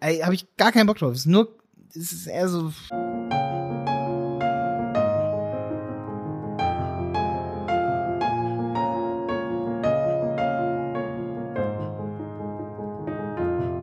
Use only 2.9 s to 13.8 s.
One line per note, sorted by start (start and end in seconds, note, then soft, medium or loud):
2.90 3.27 A#2 soft
2.90 2.95 F3 soft
2.90 3.13 A#3 soft
2.90 3.35 C#4 soft
2.90 3.34 F4 soft
2.90 3.34 C#5 medium
2.90 3.31 F5 medium
2.95 3.24 F3 soft
3.13 3.32 A#3 soft
3.31 4.93 C#3 medium
3.31 3.87 G5 loud
3.51 3.80 F3 soft
3.70 3.99 A#3 soft
3.87 4.17 C#4 medium
3.87 4.42 G#5 loud
4.06 4.35 F4 soft
4.25 4.54 C#4 soft
4.41 4.71 A#3 soft
4.41 4.96 F5 medium
4.61 4.90 F3 soft
4.79 4.97 A#3 soft
4.95 6.58 G#2 medium
4.95 6.06 D#5 medium
5.15 5.44 D#3 soft
5.33 5.63 G#3 soft
5.52 5.82 C4 medium
5.70 6.00 D#4 medium
5.88 6.18 C4 soft
6.07 6.37 G#3 soft
6.25 6.54 D#3 soft
6.43 6.61 G#3 soft
6.59 8.19 F2 medium
6.59 7.15 G5 loud
6.78 7.08 C3 medium
6.97 7.27 F3 soft
7.14 7.45 G#3 medium
7.14 7.69 G#5 loud
7.34 7.63 C4 soft
7.52 7.81 G#3 soft
7.68 7.98 F3 soft
7.68 8.22 F5 loud
7.88 8.16 C3 soft
8.06 8.23 F3 soft
8.21 9.81 A#2 medium
8.21 8.75 G#5 loud
8.40 8.69 F3 soft
8.59 8.87 A#3 soft
8.75 9.05 C#4 medium
8.75 9.30 A#5 loud
8.94 9.24 F4 soft
9.12 9.42 C#4 soft
9.29 9.60 A#3 soft
9.29 9.84 C#5 medium
9.49 9.78 F3 soft
9.66 9.85 A#3 medium
9.83 11.53 C#3 medium
9.83 10.39 D#5 loud
10.04 10.33 F3 soft
10.22 10.51 A#3 soft
10.38 10.69 C#4 medium
10.38 10.96 F5 medium
10.58 10.89 F4 soft
10.77 11.09 C#4 soft
10.95 11.29 A#3 soft
10.95 11.57 C#5 medium
11.16 11.49 F3 soft
11.37 11.58 A#3 soft
11.56 13.35 G#2 medium
11.56 12.78 C5 medium
11.78 12.11 D#3 soft
11.99 12.31 G#3 soft
12.19 12.51 D#4 soft
12.39 12.71 G#3 soft
12.59 12.91 D#4 soft
12.78 13.11 G#3 soft
12.99 13.31 D#3 soft
13.07 13.38 D#4 medium
13.19 13.39 G#3 soft
13.37 13.83 F2 medium
13.37 13.83 F4 medium
13.58 13.83 C3 soft
13.78 13.83 F3 soft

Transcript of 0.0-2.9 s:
Ey, habe ich gar keinen Bock drauf. Es ist nur, es ist eher so,